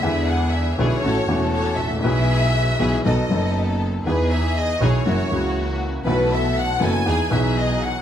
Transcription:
<<
  \new Staff \with { instrumentName = "Violin section" } { \time 4/4 \key e \major \tempo 4 = 120 e''8 fis''8 e''8 cis''4. cis''8 e''8 | e''2 dis''4. r8 | b'8 e''8 dis''8 cis''2 r8 | b'8 e''8 fis''8 gis''4 e''8 dis''8 fis''8 | }
  \new Staff \with { instrumentName = "String section" } { \time 4/4 \key e \major <d' e' gis'>4. <d' e' gis'>8 <cis' fis' a'>8 <cis' fis' a'>4. | <b e' gis'>4. <b e' gis'>8 <b dis' a'>8 <b dis' a'>4. | <dis' gis'>4. <dis' e' gis'>8 <ais e' fis'>8 <ais e' fis'>4. | <b e' a'>4. <b e' a'>8 <dis' e' gis'>8 <dis' gis'>4. | }
  \new Staff \with { instrumentName = "Grand piano" } { \clef bass \time 4/4 \key e \major << { <e, d e gis b e'>4. <b,, b, d gis b e'>8 <a,, a, e a cis' fis'>8 <e,, e, e a cis' fis'>4. | <b,, b, e gis b gis'>4. <b,, b, e gis b gis'>8 <b,, b, fis b dis' a'>8 <fis,, fis, fis b dis' a'>4. | <e, e b dis' gis'>4. <b,, b, e b dis' gis'>8 <fis, e fis ais cis' fis'>8 <cis, cis e ais cis' fis'>4. | <b,, b, e a b fis'>4. <fis,, fis, e a b fis'>8 <e, e b dis' gis'>8 <b,, b, e b dis' gis'>4. | } \\ { r2. r8 r32 gis,,32 a,,32 ais,,32 | r1 | r1 | r1 | } >> }
  \new Staff \with { instrumentName = "Double bass" } { \clef bass \time 4/4 \key e \major e,4. b,,8 a,,8 e,,4 a,,8 | b,,4. b,,8 b,,8 fis,,4. | e,4. b,,8 fis,,8 cis,4. | b,,4. fis,,8 e,8 b,,4. | }
>>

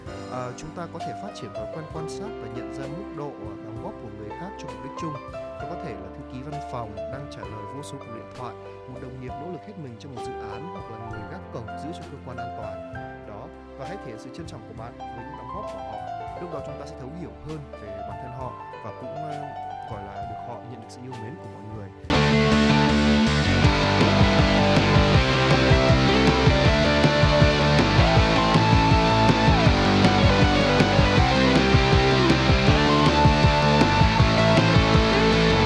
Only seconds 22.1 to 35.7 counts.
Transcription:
<<
  \new Staff \with { instrumentName = "Lead electric guitar" } { \time 4/4 \key g \lydian \tempo 4 = 159 <a a'>2. r4 | r4 <b' e''>8 <b' e''>8 <b' e''>8 <a' d''>8 <a' d''>8 <a' d''>8 | <g' c''>8 <g' c''>8 <g' c''>8 e''8 r8 a'4 d''8 | e''8 d''2 r4 <e'' g''>8 |
<e'' a''>8 <g'' c'''>8 a''2. | r4 \tuplet 3/2 { fis''8 cis''8 b'8 fis''8 cis''8 b'8 fis''8 cis''8 b'8 } | \tuplet 3/2 { fis''8 c''8 b'8 } g'2 r4 | <e'' a''>8 <a'' c'''>8 a''2. |
r8 e''8 c''8 a'4 a'4. | }
  \new Staff \with { instrumentName = "Distorted electric guitar" } { \time 4/4 \key g \lydian <d a d' fis'>2.~ <d a d' fis'>8 <d a d' fis'>8 | <g, d g b d'>1 | <c g c' e'>1 | <d fis a d'>2.~ <d fis a d'>8 <a, e a cis' e'>8~ |
<a, e a cis' e'>2.~ <a, e a cis' e'>8 r8 | <g, d g b d'>1 | <c g c' e'>1 | <d a d' fis'>2.~ <d a d' fis'>8 <a, e a cis' e'>8~ |
<a, e a cis' e'>2.~ <a, e a cis' e'>8 r8 | }
  \new Staff \with { instrumentName = "Distorted electric guitar" } { \clef bass \time 4/4 \key g \lydian <d a d'>8 r4 <d a d'>8 r2 | <g, d g>4 <g, d g>8 <g, d g>8 <g, d g>4 <g, d g>8 <g, d g>8 | <c g c'>4 <c g c'>8 <c g c'>8 <c g c'>4 <c g c'>8 <c g c'>8 | <d a d'>4 <d a d'>8 <d a d'>8 <d a d'>4 <d a d'>8 <a, e a>8 |
<a, e a>4 <a, e a>8 <a, e a>8 <a, e a>4 <a, e a>8 <a, e a>8 | <g, d g>4 <g, d g>8 <g, d g>8 <g, d g>4 <g, d g>8 <g, d g>8 | <c g c'>4 <c g c'>8 <c g c'>8 <c g c'>4 <c g c'>8 <c g c'>8 | <d a d'>4 <d a d'>8 <d a d'>8 <d a d'>4 <d a d'>8 <a, e a>8 |
<a, e a>4 <a, e a>8 <a, e a>8 <a, e a>4 <a, e a>8 <a, e a>8 | }
  \new Staff \with { instrumentName = "Distorted electric guitar" } { \clef bass \time 4/4 \key g \lydian <d a d'>8 r4 <d a d'>8 r2 | <g, d g>4 <g, d g>8 <g, d g>8 <g, d g>4 <g, d g>8 <g, d g>8 | <c g c'>4 <c g c'>8 <c g c'>8 <c g c'>4 <c g c'>8 <c g c'>8 | <d a d'>4 <d a d'>8 <d a d'>8 <d a d'>4 <d a d'>8 <a, e a>8 |
<a, e a>4 <a, e a>8 <a, e a>8 <a, e a>4 <a, e a>8 <a, e a>8 | <g, d g>4 <g, d g>8 <g, d g>8 <g, d g>4 <g, d g>8 <g, d g>8 | <c g c'>4 <c g c'>8 <c g c'>8 <c g c'>4 <c g c'>8 <c g c'>8 | <d a d'>4 <d a d'>8 <d a d'>8 <d a d'>4 <d a d'>8 <a, e a>8 |
<a, e a>4 <a, e a>8 <a, e a>8 <a, e a>4 <a, e a>8 <a, e a>8 | }
  \new Staff \with { instrumentName = "Picked electric bass" } { \clef bass \time 4/4 \key g \lydian d,8 d,8 d,8 d,8 d,4 d,8 fis,,8 | g,,8 g,,8 g,,8 g,,8 g,,8 g,,8 g,,4 | c,8 c,8 c,8 c,8 c,8 c,8 c,8 cis,8 | d,8 d,8 d,8 d,8 d,8 d,8 g,,8 a,,8 |
a,,8 a,,8 a,,8 a,,8 a,,8 a,,8 a,,8 a,,8 | g,,8 g,,8 g,,8 g,,8 g,,8 g,,8 g,,4 | c,8 c,8 c,8 c,8 c,8 c,8 c,8 c,8 | d,8 d,8 d,8 d,8 d,8 d,8 g,,8 a,,8 |
a,,8 a,,8 a,,8 a,,8 a,,8 a,,8 a,,8 fis,,8 | }
  \new DrumStaff \with { instrumentName = "Drums" } \drummode { \time 4/4 hho4 hho4 hho4 hho4 | <cymc bd>8 cymc8 <cymc sn>8 <cymc bd>8 <cymc bd>8 cymc8 <cymc sn>8 <cymc bd>8 | <cymc bd>8 cymc8 <cymc sn>8 <cymc bd>8 <cymc bd>8 cymc8 <cymc sn>8 <cymc bd>8 | <cymc bd>8 cymc8 <cymc sn>8 <cymc bd>8 <cymc bd>8 cymc8 <cymc sn>8 <cymc bd>8 |
<cymc bd>8 cymc8 <cymc sn>8 <cymc bd>8 <cymc bd>8 cymc8 <cymc sn>8 <cymc bd>8 | <cymc bd>8 cymc8 <cymc sn>8 <cymc bd>8 <cymc bd>8 cymc8 <cymc sn>8 <cymc bd>8 | <cymc bd>8 cymc8 <cymc sn>8 <cymc bd>8 <cymc bd>8 cymc8 <cymc sn>8 <cymc bd>8 | <cymc bd>8 cymc8 <cymc sn>8 <cymc bd>8 <cymc bd>8 cymc8 <cymc sn>8 <cymc bd>8 |
<cymc bd>8 cymc8 <cymc sn>8 <cymc bd>8 <cymc bd>8 cymc8 cymc8 cymc8 | }
>>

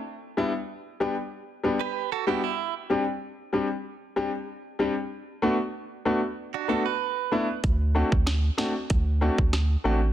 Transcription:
<<
  \new Staff \with { instrumentName = "Clean electric guitar" } { \time 4/4 \key e \minor \tempo 4 = 95 r2 r8. <g' b'>8 <fis' a'>16 <e' g'>16 e'16~ | e'16 r2. r8. | r2 r16 <d' fis'>16 <fis' a'>16 b'4~ b'16 | r1 | }
  \new Staff \with { instrumentName = "Grand piano" } { \time 4/4 \key e \minor r8 <g b d' e'>8 r8 <g b d' g'>8 r8 <g b d' g'>8 r8 <g b d' fis'>8 | r8 <g c' d' g'>8 r8 <g c' d' g'>8 r8 <g c' d' g'>8 r8 <g c' d' g'>8 | r8 <a b d' fis'>8 r8 <a b d' fis'>8 r8 <a b d' fis'>8 r8 <a b d' e'>8 | r8 <a c' d' fis'>8 r8 <a c' d' fis'>8 r8 <a c' d' fis'>8 r8 <a c' d' fis'>8 | }
  \new Staff \with { instrumentName = "Analog synth bass" } { \clef bass \time 4/4 \key e \minor r1 | r1 | r1 | d,8. d,8. r8 d,8. d,8. a,,8 | }
  \new DrumStaff \with { instrumentName = "Drums" } \drummode { \time 4/4 r4 r4 r4 r4 | r4 r4 r4 r4 | r4 r4 r4 r4 | <hh bd>8. bd16 <hh ss sn>8 <ss sn>8 <hh bd>8. bd16 <hh ss sn>4 | }
>>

